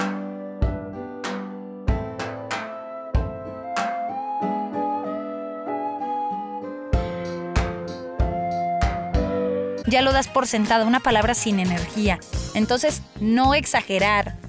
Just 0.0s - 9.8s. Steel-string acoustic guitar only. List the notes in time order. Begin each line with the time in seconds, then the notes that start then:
Already playing: G3
0.00 B3 D4 G4
0.93 B3 D4 G4
1.24 G3 B3 D4 G4
1.87 A2 E3 A3 C4 E4 A4
2.19 A2 E3 A3 C4 E4 A4
2.51 A3 C4 E4 A4
3.45 A3 C4 E4 A4
3.77 A3 C4 A4
4.08 A3 C4 E4 A4
4.41 E3 G#3 B3 D4 G#4
4.73 E3 G#3 B3 D4 G#4
5.04 G#3 B3 D4 G#4
5.99 B3 D4 G#4
6.31 G#3 B3 D4 G#4
6.62 D4 G#4
6.93 F3 C4 F4 A4
7.56 F3 C4 F4 A4
7.87 C4 F4 A4
8.19 F3 C4 F4 A4
8.82 F3 C4 F4 A4
9.14 G2 D3 G3 B3 D4 B4
9.77 G3 B3 D4 B4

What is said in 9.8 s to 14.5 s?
Ya lo das por sentado, una palabra sin energía. Entonces, no exagerar.